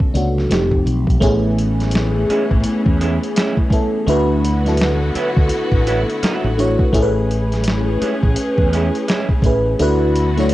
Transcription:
Already playing: fm electric piano D3 A3 B3 C#4 F#4 A4
0.00 muted fretless electric bass stroke, kick
0.14 fretless electric bass C#2, fm electric piano A3 B3 C#4 D4 F#4, closed hi-hat
0.38 snare
0.49 fretless electric bass F1, fm electric piano F3 A3 C4 D#4 G4, snare, closed hi-hat
0.71 kick
0.86 fretless electric bass B1, closed hi-hat
1.07 kick, closed hi-hat
1.20 fretless electric bass A1, string section E3 A3 C#4, fm electric piano A3 B3 C#4 E4 G#4, kick, closed hi-hat
1.58 closed hi-hat
1.80 snare, closed hi-hat
1.91 closed hi-hat
1.95 snare
2.30 clean electric guitar G#3 C#4 E4, closed hi-hat
2.51 fretless electric bass A1, kick
2.63 muted fretless electric bass stroke, closed hi-hat
2.86 fretless electric bass E2, kick
3.01 clean electric guitar G#3 C#4 E4, closed hi-hat
3.23 closed hi-hat
3.36 clean electric guitar G#3 C#4 E4, snare, closed hi-hat
3.57 kick
3.70 fm electric piano A3 B3 C#4 E4 A4, kick, closed hi-hat
4.06 fretless electric bass D2, string section D3 B3 E4 F#4, fm electric piano A3 D4 E4 F#4, closed hi-hat
4.10 fm electric piano B4
4.45 closed hi-hat
4.65 fm electric piano A3 D4 E4 F#4 A4, snare, closed hi-hat
4.77 closed hi-hat
4.81 snare
5.15 clean electric guitar F#3 B3 E4, muted fretless electric bass stroke, closed hi-hat
5.37 fretless electric bass D2, kick
5.49 muted fretless electric bass stroke, closed hi-hat
5.72 fretless electric bass A1, kick
5.87 clean electric guitar F#3 B3 E4, closed hi-hat
6.10 closed hi-hat
6.23 clean electric guitar F#3 B3 E4, muted fretless electric bass stroke, snare, closed hi-hat
6.44 fretless electric bass A1
6.57 fm electric piano A3 D4 E4 F#4 C#5, closed hi-hat
6.79 kick
6.91 fretless electric bass A1, string section A3 C#4 G#4, fm electric piano A3 C#4 E4 G#4, kick, closed hi-hat
6.96 fm electric piano A4
7.02 fm electric piano B4
7.31 closed hi-hat
7.52 snare, closed hi-hat
7.64 closed hi-hat
7.68 snare
8.02 clean electric guitar G#3 C#4 E4, closed hi-hat
8.23 fretless electric bass A1, kick
8.36 muted fretless electric bass stroke, closed hi-hat
8.58 fretless electric bass E2, kick
8.73 clean electric guitar G#3 C#4 E4, closed hi-hat
8.95 closed hi-hat
9.08 clean electric guitar G#3 C#4 E4, snare, closed hi-hat
9.29 kick
9.42 fretless electric bass A1, fm electric piano A3 C#4 E4 G#4, kick, closed hi-hat
9.46 fm electric piano B4
9.78 fretless electric bass D2, string section D3 B3 E4 F#4, fm electric piano A3 D4 E4 F#4 B4, closed hi-hat
10.16 closed hi-hat
10.37 fm electric piano A3 D4 E4 F#4 C#5, snare, closed hi-hat
10.49 closed hi-hat

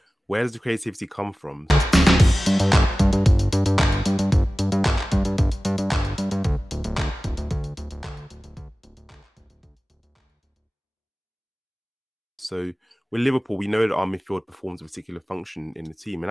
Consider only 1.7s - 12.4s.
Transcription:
1.80 closed hi-hat, cabasa
1.93 analog synth bass D1, snare, open hi-hat, cabasa
2.07 analog synth bass D1, snare, closed hi-hat, cabasa
2.20 analog synth bass G1, kick, closed hi-hat, crash
2.46 analog synth bass G2, closed hi-hat
2.60 analog synth bass G2, closed hi-hat
2.73 analog synth bass G1, kick, clap, closed hi-hat
2.99 analog synth bass G2, kick, closed hi-hat
3.13 analog synth bass G2, closed hi-hat
3.26 analog synth bass G1, kick, closed hi-hat
3.39 closed hi-hat
3.52 analog synth bass G2, closed hi-hat
3.66 analog synth bass G2, closed hi-hat
3.79 analog synth bass G1, kick, clap, closed hi-hat
3.92 closed hi-hat
4.05 analog synth bass G2, closed hi-hat
4.19 analog synth bass G2, closed hi-hat
4.32 analog synth bass G1, kick, closed hi-hat
4.59 analog synth bass G2, closed hi-hat
4.72 analog synth bass G2, closed hi-hat
4.85 analog synth bass G1, kick, clap, closed hi-hat
4.99 clap
5.12 analog synth bass G2, kick, closed hi-hat
5.25 analog synth bass G2, closed hi-hat
5.38 analog synth bass G1, kick, closed hi-hat
5.52 closed hi-hat
5.65 analog synth bass G2, closed hi-hat
5.78 analog synth bass G2, closed hi-hat
5.91 analog synth bass G1, kick, clap, closed hi-hat
6.05 closed hi-hat
6.18 analog synth bass G2, closed hi-hat
6.31 analog synth bass G2, closed hi-hat
6.44 analog synth bass D2, kick, closed hi-hat
6.71 analog synth bass D1, closed hi-hat
6.84 analog synth bass D1, closed hi-hat
6.98 analog synth bass D2, kick, clap, closed hi-hat
7.24 analog synth bass D1, kick, closed hi-hat
7.37 analog synth bass D1, closed hi-hat
7.51 analog synth bass D2, kick, closed hi-hat
7.64 closed hi-hat
7.77 analog synth bass D1, closed hi-hat
7.91 analog synth bass D1, closed hi-hat
8.04 analog synth bass D2, kick, clap, closed hi-hat
8.17 closed hi-hat
8.30 analog synth bass D1, closed hi-hat
8.44 analog synth bass D1, closed hi-hat
8.57 analog synth bass D2, kick, closed hi-hat
8.83 analog synth bass D1, closed hi-hat
8.97 analog synth bass D1, closed hi-hat
9.10 analog synth bass D2, kick, clap, closed hi-hat
9.23 clap
9.36 analog synth bass D1, kick, closed hi-hat
9.50 analog synth bass D1, closed hi-hat
9.63 analog synth bass D2, kick, closed hi-hat
9.77 closed hi-hat
9.90 analog synth bass D1, closed hi-hat
10.03 analog synth bass D1, closed hi-hat
10.16 analog synth bass D2, kick, clap, closed hi-hat
10.30 closed hi-hat
10.43 analog synth bass D1, closed hi-hat
10.56 analog synth bass D1, closed hi-hat

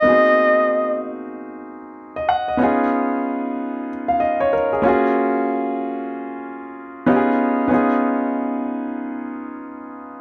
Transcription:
Already playing: flugelhorn D#5
0.02 grand piano A#3 B3 D#4
0.07 grand piano C4 F#4 G#4
2.16 grand piano D#5
2.29 grand piano F#5
2.48 grand piano D#5
2.57 grand piano B3 C#4 D#4
2.62 grand piano F4 G#4
4.08 grand piano F5
4.20 grand piano D#5
4.40 grand piano C#5
4.53 grand piano A#4
4.73 grand piano G#4
4.82 grand piano A#3 C#4 F4
4.87 grand piano F#4 G#4
7.06 grand piano B3 C#4 D#4 F4 G4
7.16 grand piano G#4
7.68 grand piano B3 C#4 D#4
7.72 grand piano F4 G#4

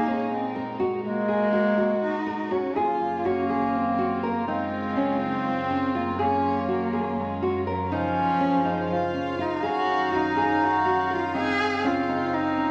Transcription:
Already playing: string section A#2 G#3 D#4, clarinet A#3
0.07 cello C#4, nylon-string guitar G#4
0.32 cello C4
0.56 nylon-string guitar A#4
0.80 nylon-string guitar F#4
1.03 clarinet G#3, cello A#3, string section F#4
1.28 nylon-string guitar G#4
1.53 nylon-string guitar F#4
1.77 nylon-string guitar F#4
2.03 cello D#4
2.27 nylon-string guitar A#4
2.51 cello C#4, nylon-string guitar F#4
2.74 string section F#2 C#3 D#3 F#3 F4, clarinet A#3, cello F4, nylon-string guitar G#4
3.25 cello C#4, nylon-string guitar F#4
3.49 nylon-string guitar G#4
3.75 cello C4
3.99 nylon-string guitar F#4
4.23 cello A#3, nylon-string guitar A#4
4.47 string section C#3 C4, cello G#3, clarinet C4, nylon-string guitar D#4
4.97 nylon-string guitar C#4
5.21 nylon-string guitar D#4
5.48 cello C4
5.70 nylon-string guitar C#4
5.95 cello A#3, nylon-string guitar F4
6.19 string section D#3 F#3 C#4, clarinet A#3, cello C#4, nylon-string guitar G#4
6.68 cello A#3, nylon-string guitar F#4
6.93 nylon-string guitar G#4
7.20 cello G#3
7.42 nylon-string guitar F#4
7.67 cello F#3, nylon-string guitar A#4
7.91 string section C#3 C5 F5, cello F3, clarinet C#4, nylon-string guitar D#4
8.40 nylon-string guitar C#4
8.65 nylon-string guitar D#4
8.92 cello F4
9.14 nylon-string guitar C#4
9.39 cello D#4, nylon-string guitar F4
9.63 string section D#3 F#3 C#4, clarinet D#4, cello F#4, nylon-string guitar G#4
10.12 cello D#4, nylon-string guitar F#4
10.37 nylon-string guitar G#4
10.63 cello F#4
10.85 nylon-string guitar F#4
11.10 cello F4, nylon-string guitar A#4
11.34 string section C#3 C4, clarinet C4, nylon-string guitar D#4, cello G#4
11.84 nylon-string guitar C#4, cello F4
12.09 nylon-string guitar D#4
12.34 cello D#4
12.57 nylon-string guitar C#4

